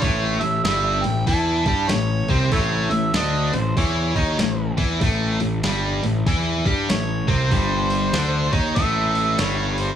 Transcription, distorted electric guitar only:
X:1
M:4/4
L:1/8
Q:"Swing" 1/4=96
K:Amix
V:1 name="Distorted electric guitar" clef=bass
[A,,A,] A,, [G,,G,] A,, [E,E] [G,G] A,, [=C,=C] | [A,,A,] A,, [D,D] A,, [E,E] [^D,^D] A,, [E,E] | [A,,A,] A,, [G,,G,] A,, [E,E] [G,G] A,, [=C,=C] | [G,,G,]2 [D,D] [^D,^D] [A,,A,]2 [G,,G,]2 |]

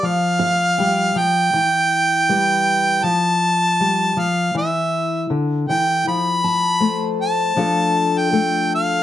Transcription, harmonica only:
X:1
M:4/4
L:1/16
Q:1/4=80
K:Flyd
V:1 name="Harmonica"
f6 g8- g2 | a6 f2 e4 z2 g2 | b6 a4- a g3 f2 |]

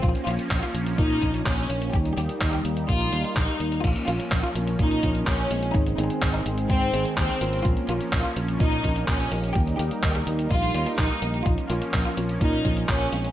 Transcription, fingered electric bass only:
X:1
M:4/4
L:1/8
Q:1/4=126
K:Bbdor
V:1 name="Fingered electric bass" clef=bass
B,,, B,,, B,,, B,,, B,, B,,, B,,, B,,, | E,, E,, E,, E,, B,,, E,, B,,, E,, | B,,, B,,, B,,, B,,, B,, B,,, B,,, B,,, | A,,, A,,, A,,, A,,, A,, A,,, E,, A,,, |
B,,, B,,, B,,, B,,, B,, B,,, B,,, B,,, | E,, E,, E,, E,, B,,, E,, B,,, B,,, | B,,, B,,, B,,, B,,, B,, B,,, B,,, B,,, |]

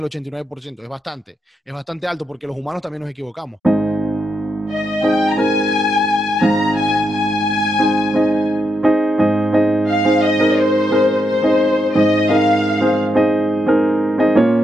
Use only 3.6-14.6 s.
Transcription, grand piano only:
X:1
M:4/4
L:1/16
Q:1/4=87
K:Ab
V:1 name="Grand piano"
[CEAe]6 z2 [CEAe]2 [CEAB]4- [CEAB] z | [CEAf]6 z2 [CEAc]2 [CEAe]4 [CEAe]2 | [CEAe]2 [CEAe]2 z [CEAc]2 [CEAB]2 z [CEAB]2 z [CEAe]2 z | [CEAc]2 [CEAB]2 z [CEAc]2 [CEAe]2 z [CEAB]2 z [CEAe] [B,DFd]2 |]
V:2 name="Grand piano" clef=bass
[A,,,A,,]16 | [A,,,A,,]12- [A,,,A,,]2 z2 | A,,6 z8 z2 | A,,6 z8 B,,2 |]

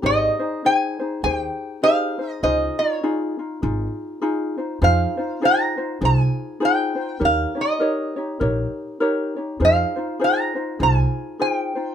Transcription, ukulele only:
X:1
M:4/4
L:1/8
Q:"Swing" 1/4=100
K:Ab
V:1 name="Ukulele"
[EGAc] [EAc] [EAc] [EAc] [EGAc]2 [EGAc] [EAc] | [EFAc] [EF] [EFA] [EF] [EFA]2 [EFA] [EFc] | [EFAc] [EFc] [EFAc] [EFc] [EFAc]2 [EFAc] [EFc] | [EGBd] [EGd] [EGBd] [EGd] [EGBd]2 [EGBd] [EGd] |
[EFAc] [EFc] [EFAc] [EFc] [EFAc]2 [EFAc] [EFc] |]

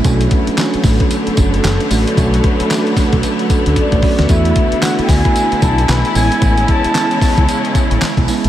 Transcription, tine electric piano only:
X:1
M:4/4
L:1/16
Q:"Swing 16ths" 1/4=113
K:Bdor
V:1 name="Tine electric piano"
[A,CDF]3 z [A,CDF]6 z4 [A,CDF]2 | [A,CDF]3 z [A,CDF]6 z4 [A,CDF]2 | [A,B,DF]3 z [A,B,DF]6 z4 [G,B,CE]2- | [G,B,CE]2 z2 [G,B,CE]6 z4 [G,B,CE]2 |]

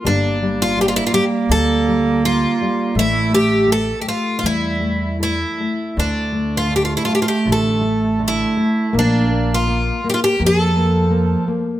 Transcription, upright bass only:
X:1
M:4/4
L:1/8
Q:1/4=82
K:Dm
V:1 name="Upright bass" clef=bass
G,,,4 D,,4 | A,,,4 E,,4 | D,,4 A,,,4 | B,,,4 F,,4 |]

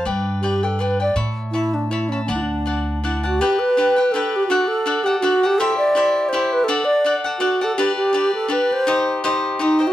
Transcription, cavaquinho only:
X:1
M:3/4
L:1/8
Q:"Swing" 1/4=164
K:D
V:1 name="Cavaquinho"
[DBdg]2 [DBdg] [Bdg] [DBdg] [Bdg] | [ceab]2 [ceab]2 [ceab] [eab] | [Ddfa]2 [Ddfa]2 [Ddfa] [dfa] | [K:G] [DGBg]2 [DGBg] [GBg] [DGBg]2 |
[DAdf]2 [DAdf] [Adf] [DAdf] [Adf] | [EGce]2 [EGce]2 [EGce]2 | [DAdf]2 [DAdf] [Adf] [DAdf] [Adf] | [DGBd]2 [DGBd]2 [DGBd]2 |
[_EGc_e]2 [EGce]2 [EGce] [Gce] |]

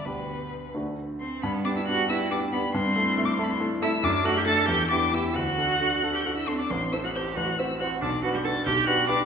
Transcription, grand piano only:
X:1
M:6/8
L:1/8
Q:3/8=91
K:G
V:1 name="Grand piano"
[D,,D,B,DG]3 [D,,D,A,DF]3 | G,, [B,DG] [B,DG] [B,DG] [B,DG] [B,DG] | G,, [A,EA] [A,EA] [A,EA] [A,EA] [A,EA] | F,, [A,DA] [A,DA] E,, [B,EG] [B,EG] |
D,, [DA] [DA] [DA] [DA] [DA] | A,,, [CAc] [CAc] A,,, [CFc] [CFc] | B,,, [DFB] [DFB] B,,, [DGB] [DGB] |]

